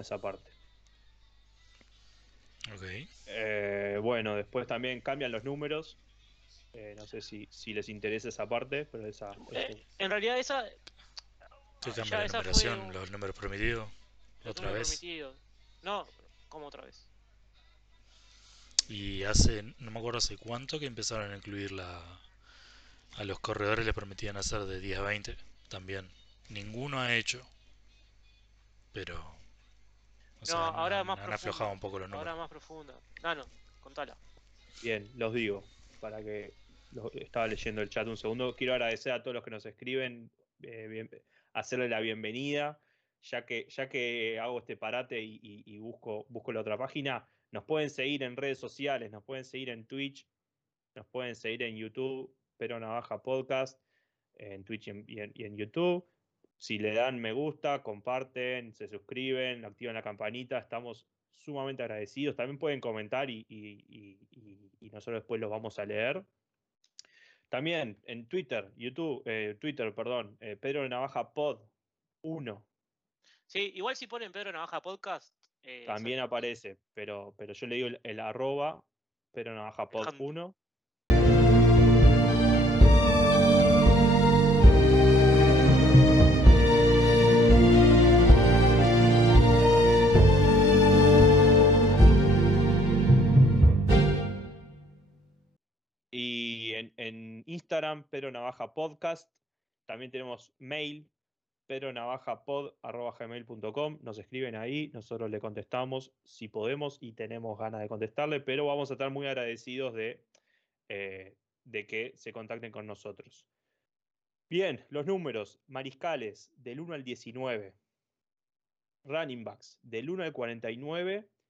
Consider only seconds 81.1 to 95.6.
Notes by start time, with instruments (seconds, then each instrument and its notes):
Already playing: double bass section A#1, cello section A#2, viola section D3 A#3, trombone section D3 A#3, french horn section F4, violin section D5 F5
81.23 violin section C5, taiko low
81.50 violin section A#4
81.76 violin section D5, taiko low
82.02 french horn section D4, violin section D5 F5, taiko
82.30 violin section G5
82.55 violin section F5
82.81 double bass section G1, cello section G2, viola section D3 A#3, trombone section D3 A#3, french horn section D5, violin section A#5 D6, taiko
83.07 violin section A5, taiko low
83.34 violin section G5
83.59 violin section F5, taiko low
83.85 french horn section A#4, violin section A#5, taiko
84.63 double bass section C2, trombone section C3 C4, cello section C3, viola section D3 D#3, french horn section G4, violin section D#5 G5, taiko
85.68 french horn section D#4, violin section D#5, taiko mid
85.94 taiko mid
86.20 taiko low
86.45 double bass section A#1, cello section A#2, trombone section D3 A#3, viola section F3 D4, french horn section A#4, violin section D5 A#5, taiko
86.98 violin section A#5
87.02 french horn section A#4
87.50 violin section F5, taiko
87.55 french horn section F4
87.77 violin section D#5
88.02 violin section D5
88.28 violin section A#4 G5, taiko
88.34 french horn section G4
88.55 violin section C5
88.80 violin section D5 F5
88.85 french horn section F4
89.10 violin section G5
89.33 violin section F5 A#5, taiko
89.39 french horn section A#4
89.61 violin section D#5
89.89 violin section D5
90.14 double bass section G1, cello section G2, trombone section D3 A#3, viola section A#3 D4, french horn section A4, violin section C5 A5, taiko
90.43 violin section A#4
90.68 violin section D5
90.95 violin section C5
91.20 taiko
91.98 timpani G2, trombone section F3, viola section F4, french horn section G4, violin section A#4 G5, taiko
93.09 taiko mid
93.36 taiko mid
93.63 taiko low
93.88 double bass section G1, timpani G2, cello section G2, trombone section F3 A#3, viola section A#3 A#4, french horn section G4, violin section F5 G5, taiko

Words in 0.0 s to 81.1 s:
a esa parte. Ok. Eh, bueno, después también cambian los números. Eh, no sé si, si les interesa esa parte, pero esa. Eh, en realidad esa... ¿Qué ya cambia la numeración? un- ¿Los números permitidos? los ¿Otra números vez? permitidos. No, como otra vez. Y hace, no me acuerdo hace cuánto que empezaron a incluir la... A los corredores les permitían hacer de 10 a 20 también. Ninguno ha hecho. Pero... O sea, ahora han, más han aflojado un poco los números. Ahora más profunda. Nano, contala. Bien, los digo, para que lo- estaba leyendo el chat un segundo. Quiero agradecer a todos los que nos escriben, eh, bien- hacerle la bienvenida, ya que, ya que hago este parate y, y- y busco, busco la otra página. Nos pueden seguir en redes sociales, nos pueden seguir en Twitch, nos pueden seguir en YouTube, Pero Navaja Podcast, en Twitch y en, YouTube. Si le dan me gusta, comparten, se suscriben, activan la campanita, estamos sumamente agradecidos. También pueden comentar y nosotros después los vamos a leer. También en Twitter, YouTube, eh, Twitter, perdón, eh, Pedro Navaja Pod 1 Sí, igual si ponen Pedro Navaja Podcast. Eh, también aparece, pero, pero yo le digo el, el arroba Pedro Navaja Pod Dejando. 1.